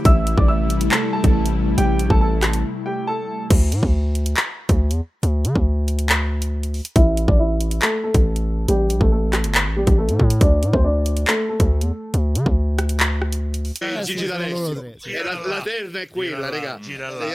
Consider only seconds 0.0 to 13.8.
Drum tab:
CC |----------------|----------------|x---------------|----------------|
HH |x-x---xx---x-x--|x-x---xx--------|x-x---xx---x-x--|x-x---xx---x-xox|
CP |--------x-------|------x---------|--------x-------|--------x-------|
SD |----------------|------r---------|----------------|----------------|
BD |o--o-------o----|---o------------|o--o-------o----|---o------------|

CC |----------------|----------------|----------------|----------------|
HH |x-x---xx---x-x--|x-x---xx---x-x-x|x-x---xx---x-x--|x-x---xx---x-xox|
CP |--------x-------|------x-x-------|--------x-------|--------x-------|
SD |----------------|------r---------|----------------|------r---r-----|
BD |o--o-------o----|---o-------o--o-|o--o-------o----|---o------------|